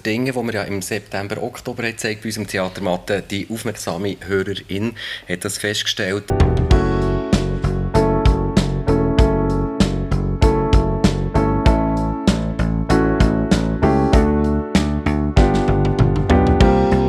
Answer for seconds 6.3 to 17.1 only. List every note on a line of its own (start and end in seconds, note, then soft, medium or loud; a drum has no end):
6.30 6.73 B3 medium
6.30 6.72 D4 medium
6.30 6.71 E4 medium
6.30 6.71 F#4 medium
6.30 6.69 G4 medium
6.30 6.73 A4 medium
6.40 6.62 E1 medium
6.40 floor tom medium
6.57 floor tom medium
6.70 7.15 F#1 medium
6.70 7.88 A3 medium
6.70 7.88 C#4 medium
6.70 7.88 E4 medium
6.70 7.88 F#4 medium
6.70 kick loud
6.70 crash medium
7.02 closed hi-hat medium
7.33 7.55 F#1 medium
7.33 snare loud
7.33 closed hi-hat medium
7.63 7.86 F#1 medium
7.63 closed hi-hat medium
7.94 8.17 F#1 loud
7.94 8.82 A3 medium
7.94 8.82 C#4 medium
7.94 8.82 E4 medium
7.94 8.83 A4 medium
7.94 closed hi-hat medium
8.25 8.48 F#1 medium
8.25 kick medium
8.25 closed hi-hat medium
8.56 8.79 F#1 medium
8.56 snare medium
8.56 closed hi-hat medium
8.87 9.10 E1 medium
8.87 9.16 A3 medium
8.87 9.16 C#4 medium
8.87 9.17 E4 medium
8.87 9.17 A4 medium
8.87 closed hi-hat medium
9.18 9.63 F#1 loud
9.18 10.35 A3 medium
9.18 10.35 C#4 medium
9.18 10.35 E4 medium
9.18 10.36 A4 medium
9.18 kick loud
9.18 closed hi-hat medium
9.50 closed hi-hat medium
9.80 10.03 F#1 medium
9.80 snare loud
9.80 closed hi-hat medium
10.11 10.33 F#1 medium
10.11 closed hi-hat medium
10.41 10.65 F#1 loud
10.41 11.30 A3 medium
10.41 11.30 C#4 medium
10.41 11.30 E4 medium
10.41 11.30 A4 medium
10.41 kick loud
10.41 closed hi-hat medium
10.73 10.95 F#1 medium
10.73 kick medium
10.73 closed hi-hat medium
11.04 11.26 F#1 medium
11.04 snare loud
11.04 closed hi-hat medium
11.34 11.57 G1 medium
11.34 11.64 A3 medium
11.34 11.64 C#4 medium
11.34 11.64 E4 medium
11.34 11.64 A4 medium
11.34 closed hi-hat medium
11.65 12.11 A1 loud
11.65 12.82 A3 medium
11.65 12.83 C#4 medium
11.65 12.83 E4 medium
11.65 12.83 A4 medium
11.65 kick loud
11.65 closed hi-hat medium
11.97 closed hi-hat medium
12.27 12.50 A1 loud
12.27 snare loud
12.27 closed hi-hat medium
12.59 12.81 A1 medium
12.59 closed hi-hat medium
12.89 13.12 A1 loud
12.89 13.77 A3 medium
12.89 13.77 C#4 medium
12.89 13.78 E4 medium
12.89 13.78 F#4 medium
12.89 closed hi-hat medium
13.20 13.43 A1 medium
13.20 kick medium
13.20 closed hi-hat medium
13.51 13.74 A1 loud
13.51 snare loud
13.51 closed hi-hat medium
13.82 14.05 C#2 medium
13.82 14.11 A3 medium
13.82 14.12 C#4 medium
13.82 14.12 E4 medium
13.82 14.12 G4 medium
13.82 open hi-hat medium
14.13 14.58 D2 loud
14.13 15.30 A3 medium
14.13 15.30 D4 medium
14.13 15.30 F#4 medium
14.13 15.30 A4 medium
14.13 kick loud
14.13 closed hi-hat medium
14.44 closed hi-hat medium
14.75 14.97 D2 loud
14.75 snare loud
14.75 closed hi-hat medium
15.06 15.28 D2 loud
15.06 closed hi-hat medium
15.36 15.59 G1 loud
15.36 16.24 B3 medium
15.36 16.25 D4 medium
15.36 16.25 F4 medium
15.36 16.25 G4 medium
15.36 kick loud
15.36 snare medium
15.54 snare medium
15.68 15.90 G1 medium
15.68 high tom medium
15.85 high tom medium
15.99 16.21 G1 loud
15.99 mid tom medium
16.16 mid tom medium
16.29 16.52 B1 medium
16.29 16.59 B3 medium
16.29 16.59 D4 medium
16.29 16.59 F4 medium
16.29 16.59 G4 medium
16.29 floor tom medium
16.47 floor tom medium
16.60 16.83 C2 loud
16.60 17.05 G3 medium
16.60 17.05 A#3 medium
16.60 17.06 C4 medium
16.60 17.06 F4 medium
16.60 17.06 G4 medium
16.60 kick loud
16.60 crash loud
16.91 17.09 C2 loud
16.91 closed hi-hat medium